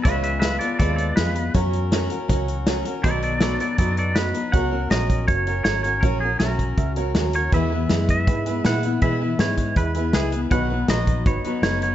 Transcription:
<<
  \new Staff \with { instrumentName = "Clean electric guitar" } { \time 4/4 \key fis \mixolydian \tempo 4 = 160 <b' e''>8 <b' e''>8 <b' e''>8 <a' d''>8 <a' d''>8 <a' d''>8 b'4 | r1 | <a' d''>8 <a' d''>8 <a' d''>8 <a' d''>8 <a' d''>8 <a' d''>8 b'4 | fis''4 dis''4 cis''4 cis''8 cis''8 |
ais'8 gis'8 ais'4. r4 cis''8 | e''4. e''4. fis''4 | e''4 cis''4 b'4 gis'8. r16 | fis''4 dis''4 cis''4 cis''8 cis''8 | }
  \new Staff \with { instrumentName = "Honky-tonk piano" } { \time 4/4 \key fis \mixolydian <eis' b' cis''>8 r8 <eis' b' dis''>8 r8 <eis' b' cis''>8 r8 <eis' b' dis''>8 r8 | <fis' ais' cis''>8 r8 <fis' ais' cis''>8 r8 <fis' ais' cis''>8 r8 <fis' ais' cis''>8 r8 | <fis' b' dis''>8 r8 <fis' b' cis''>8 r8 <fis' b' dis''>8 r8 <fis' b' dis''>8 r8 | <fis' ais' cis''>8 r8 <fis' ais' cis''>8 r8 <fis' ais' cis''>8 <fis' ais' cis''>8 <fis' ais' cis''>8 r8 |
<fis' ais' cis''>8 r8 <fis' ais' e''>8 r8 <fis' ais' e''>8 <fis' ais' cis''>8 <fis' ais' cis''>8 r8 | <e' gis' b'>8 r8 <e' gis' b'>8 r8 <e' gis' b'>8 <e' gis' b'>8 <e' gis' b'>8 r8 | <e' gis' b'>8 r8 <e' gis' b'>8 r8 <e' gis' b'>8 <e' gis' b'>8 <e' gis' b'>8 r8 | <dis' fis' b'>8 r8 <dis' fis' b'>8 r8 <dis' fis' b'>8 <dis' fis' b'>8 <dis' fis' b'>8 r8 | }
  \new Staff \with { instrumentName = "Steel-string acoustic guitar" } { \time 4/4 \key fis \mixolydian <cis gis b eis' b'>4 <gis b eis' b'>8 <b eis' b'>8 <gis b eis' b'>4 <gis b eis' b'>8 <b eis' b'>8 | <fis cis' fis' ais'>4 <fis cis' fis' ais'>8 <cis' fis' ais'>8 <fis cis' fis' ais'>4 <fis cis' fis' ais'>8 <cis' fis' ais'>8 | <b, dis fis b dis' b'>4 <fis b dis' b'>8 <fis b dis' b'>8 <fis b dis' b'>4 <fis b dis' b'>8 <fis b dis' b'>8 | <fis cis' fis' ais'>8 <cis' fis' ais'>8 <fis cis' fis' ais'>4. <cis' fis' ais'>8 <fis cis' fis' ais'>8 <cis' fis' ais'>8 |
<fis cis' fis' ais'>8 <cis' fis' ais'>8 <fis cis' fis' ais'>4. <cis' fis' ais'>8 <fis cis' fis' ais'>8 <cis' fis' ais'>8 | <e gis b e' b'>8 <b e' b'>8 <gis b e' b'>4. <b e' b'>8 <gis b e' b'>8 <b e' b'>8 | <e gis b e' b'>8 <b e' b'>8 <gis b e' b'>4. <b e' b'>8 <gis b e' b'>8 <b e' b'>8 | <b, dis fis b dis' b'>8 <fis b dis' b'>8 <fis b dis' b'>4. <fis b dis' b'>8 <fis b dis' b'>8 <fis b dis' b'>8 | }
  \new Staff \with { instrumentName = "Fingered electric bass" } { \clef bass \time 4/4 \key fis \mixolydian cis,2 dis,4 eis,4 | fis,2 cis,2 | b,,2 fis,2 | cis,4 ais,,4 fis,,4 gis,,4 |
ais,,4 b,,4 cis,4 dis,4 | e,4 fis,4 gis,4 ais,4 | b,4 gis,4 e,4 cis,4 | b,,4 ais,,4 gis,,8 r8 fis,,4 | }
  \new DrumStaff \with { instrumentName = "Drums" } \drummode { \time 4/4 <hh bd>8 hh8 <hh sn>8 hh8 <hh bd>8 hh8 <hh sn>8 hh8 | <hh bd>8 hh8 <hh sn>8 hh8 <hh bd>8 hh8 <hh sn>8 hh8 | <hh bd>8 hh8 <hh sn>8 hh8 <hh bd>8 hh8 <hh sn>8 hh8 | <hh bd>4 <hh sn>8 <hh bd>8 <hh bd>8 hh8 <hh sn>8 hh8 |
<hh bd>4 <hh sn>8 <hh bd>8 <hh bd>8 hh8 <hh sn>8 hh8 | <hh bd>4 <hh sn>8 <hh bd>8 <hh bd>8 hh8 <hh sn>8 hh8 | <hh bd>4 <hh sn>8 <hh bd>8 <hh bd>8 hh8 <hh sn>8 hh8 | <hh bd>4 <hh sn>8 <hh bd>8 <hh bd>8 hh8 <hh sn>8 hh8 | }
>>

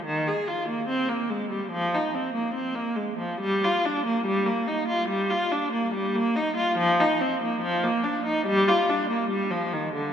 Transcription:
\new Staff \with { instrumentName = "Viola" } { \time 4/4 \key ees \major \tempo 4 = 72 ees16 aes'16 f'16 bes16 c'16 bes16 aes16 g16 f16 ees'16 c'16 bes16 c'16 bes16 aes16 f16 | g16 f'16 d'16 bes16 g16 bes16 ees'16 f'16 g16 f'16 d'16 bes16 g16 bes16 ees'16 f'16 | f16 ees'16 c'16 bes16 f16 bes16 d'16 ees'16 g16 f'16 d'16 bes16 g16 f16 ees16 d16 | }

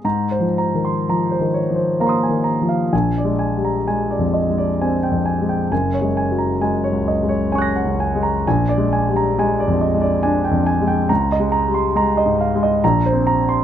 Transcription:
<<
  \new Staff \with { instrumentName = "Grand piano" } { \time 3/4 \key aes \major \tempo 4 = 66 << { r2 <f'' bes'' c''' ees'''>4 | r2. | r2 <des''' ges''' bes'''>4 | r2. |
r2. | } \\ { bes''16 c''16 bes''16 c'''16 bes''16 c''16 des''16 c''16 bes''16 aes''16 bes''16 f''16 | aes''16 d''16 aes''16 bes''16 aes''16 d''16 ees''16 d''16 aes''16 g''16 aes''16 g''16 | aes''16 des''16 aes''16 bes''16 aes''16 des''16 ees''16 des''16 aes''16 ges''16 aes''16 bes''16 | aes''16 d''16 aes''16 bes''16 aes''16 d''16 ees''16 d''16 aes''16 g''16 aes''16 g''16 |
bes''16 ees''16 bes''16 c'''16 bes''16 ees''16 f''16 ees''16 bes''16 c''16 bes''16 c'''16 | } >> }
  \new Staff \with { instrumentName = "Grand piano" } { \clef bass \time 3/4 \key aes \major \tuplet 3/2 { aes,8 f8 ees8 f8 ees8 f8 bes8 ees8 f8 } | \tuplet 3/2 { bes,,8 aes8 g8 aes8 f,8 aes8 c'8 f,8 aes8 } | \tuplet 3/2 { ges,,8 aes8 ges8 aes8 des,8 aes8 des'8 des,8 aes8 } | \tuplet 3/2 { bes,,8 aes8 g8 aes8 f,8 aes8 d'8 f,8 aes8 } |
\tuplet 3/2 { des,8 aes8 g8 aes8 aes,8 aes8 bes,,8 c'4 } | }
>>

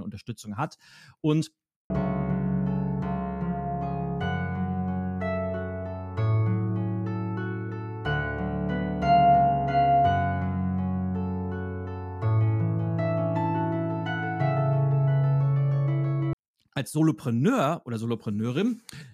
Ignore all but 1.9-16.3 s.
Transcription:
\new Staff \with { instrumentName = "Harp" } { \time 6/8 \key fis \minor \tempo 4. = 59 << { <cis'' fis''>2. | fis''4. e''4. | cis''2. | fis''4. eis''4 eis''8 |
fis''2. | \key a \major cis''4 e''8 a''4 fis''8 | e''2. | } \\ { <cis, fis fis'>8 fis8 <cis' a'>8 cis,8 eis8 <cis' gis'>8 | fis,8 fis8 cis'8 a'8 fis'8 a'8 | a,8 fis8 cis'8 a'8 fis'8 a'8 | d,8 fis8 <b b'>8 cis,8 gis8 <cis' b'>8 |
fis,8 fis8 cis'8 a'8 fis'8 a'8 | a,16 cis'16 e16 cis'16 d'16 cis'16 e'16 fis'16 e'16 a'16 e'16 a'16 | cis16 a'16 cis'16 a'16 b'16 a'16 cis''16 d''16 cis''16 e'16 cis''16 e'16 | } >> }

